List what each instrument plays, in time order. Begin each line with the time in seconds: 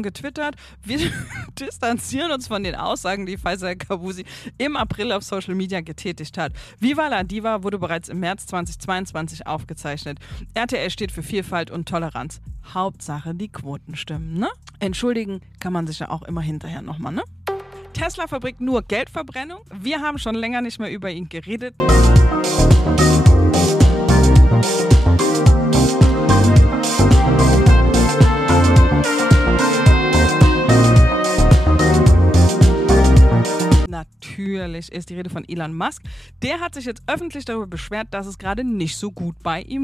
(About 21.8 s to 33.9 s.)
Already playing: analog synth pad D#3 F#3 C5
21.88 analog synth bass A#1, analog polysynth D#3 A#3 C4 F#4, trumpet section A#4, clean electric guitar D#5, open hi-hat
22.03 clean electric guitar D4, closed hi-hat
22.16 kick, closed hi-hat
22.31 clean electric guitar D#4
22.44 open hi-hat
22.58 analog synth bass D#1, clean electric guitar D#4, closed hi-hat
22.71 kick, snare, closed hi-hat
22.86 analog synth bass D#2, clean electric guitar D#4
22.98 analog synth bass D#2, analog polysynth D#3 A#3 C4 F#4, clean electric guitar D#5, open hi-hat
23.13 closed hi-hat
23.25 analog synth bass F2, analog polysynth F3 A#3 D#4 G4, clean electric guitar F3, analog synth pad G3 A#4, kick, closed hi-hat
23.54 analog synth bass F2, clean electric guitar F3, open hi-hat
23.68 closed hi-hat
23.80 clean electric guitar F3, kick, snare, closed hi-hat
24.08 analog synth bass C2, analog polysynth F3 A#3 D#4 G4, clean electric guitar F4, open hi-hat
24.23 clean electric guitar D#3, closed hi-hat
24.35 kick, closed hi-hat
24.51 analog synth bass A#2, clean electric guitar F3
24.63 open hi-hat
24.79 clean electric guitar F3, closed hi-hat
24.91 kick, snare, closed hi-hat
25.06 analog synth bass F2, clean electric guitar F3
25.19 analog polysynth D#3 A#3 C4 G4, analog synth pad A#3 D#4 C5, clean electric guitar C5, open hi-hat
25.35 closed hi-hat
25.46 analog polysynth D#3 A#3 C4 G4, clean electric guitar C4, kick, closed hi-hat
25.73 analog synth bass C2, clean electric guitar C4, open hi-hat
25.89 closed hi-hat
26.01 clean electric guitar C4, kick, snare, closed hi-hat
26.28 analog synth bass G1, analog polysynth D#3 A#3 C4 G4, clean electric guitar C5, open hi-hat
26.44 clean electric guitar A#3, closed hi-hat
26.56 kick, closed hi-hat
26.72 clean electric guitar C4
26.83 open hi-hat
26.98 analog synth bass G1, analog polysynth D#3 A#3 C4 A#4, clean electric guitar C4, closed hi-hat
27.11 analog polysynth D#3 A#3 C4 G4, kick, snare, closed hi-hat
27.26 analog synth bass C2, clean electric guitar C4
27.39 analog synth bass C2, clean electric guitar C5, open hi-hat
27.53 closed hi-hat
27.66 analog synth bass A#1, analog polysynth D3 A#3 C4 A4, clean electric guitar A#3, analog synth pad D4, trumpet section C5, kick, closed hi-hat
27.94 analog synth bass A#1, clean electric guitar A#3, trumpet section A4, open hi-hat
28.09 closed hi-hat
28.20 clean electric guitar A#3, trumpet section A4, kick, snare, closed hi-hat
28.48 analog synth bass F2, analog polysynth D3 A#3 C4 A4, clean electric guitar A#4, open hi-hat
28.64 clean electric guitar A#3, closed hi-hat
28.76 trumpet section C5, kick, closed hi-hat
28.91 analog synth bass D2, clean electric guitar A#3
29.03 trumpet section A#4, open hi-hat
29.18 clean electric guitar A#3, closed hi-hat
29.31 kick, snare, closed hi-hat
29.46 analog synth bass A#1, clean electric guitar A#3
29.58 analog polysynth D3 A#3 C4 A4, clean electric guitar A#4, trumpet section C5, open hi-hat
29.73 closed hi-hat
29.86 analog polysynth D#3 A#3 C4 F#4, analog synth pad F#3 D#4, clean electric guitar D#4, kick, closed hi-hat
30.13 analog synth bass D#2, clean electric guitar D#4, open hi-hat
30.28 closed hi-hat
30.41 clean electric guitar D#4, trumpet section C5, kick, snare, closed hi-hat
30.68 analog synth bass A#1, analog polysynth D#3 A#3 C4 F#4, trumpet section D#5, clean electric guitar D#5, open hi-hat
30.84 clean electric guitar D#4, closed hi-hat
30.96 kick, closed hi-hat
31.11 clean electric guitar D#4
31.24 open hi-hat
31.38 analog synth bass D#1, clean electric guitar D#4, closed hi-hat
31.51 kick, snare, closed hi-hat
31.66 analog synth bass D#2, clean electric guitar D#4
31.78 analog synth bass D#2, analog polysynth D#3 A#3 C4 F#4, clean electric guitar D#5, open hi-hat
31.94 closed hi-hat
32.05 analog synth bass F2, analog polysynth F3 A#3 D#4 G4, clean electric guitar F3, analog synth pad G3 D#4 A#4, kick, closed hi-hat
32.34 analog synth bass F2, clean electric guitar F3, open hi-hat
32.49 closed hi-hat
32.61 clean electric guitar F3, kick, snare, closed hi-hat
32.89 analog synth bass C2, analog polysynth F3 A#3 D#4 G4, clean electric guitar F4, open hi-hat
33.04 clean electric guitar F3, closed hi-hat
33.17 kick, closed hi-hat
33.31 analog synth bass A#2, clean electric guitar F3
33.45 open hi-hat
33.59 clean electric guitar F3, closed hi-hat
33.72 kick, snare, closed hi-hat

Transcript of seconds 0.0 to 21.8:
getwittert, wir distanzieren uns von den Aussagen, die Faisal Kabusi im April auf Social Media getätigt hat. Viva la Diva wurde bereits im März 2022 aufgezeichnet. RTL steht für Vielfalt und Toleranz. Hauptsache die Quoten stimmen, ne? Entschuldigen kann man sich ja auch immer hinterher nochmal, ne? Tesla verbringt nur Geldverbrennung. Wir haben schon länger nicht mehr über ihn geredet.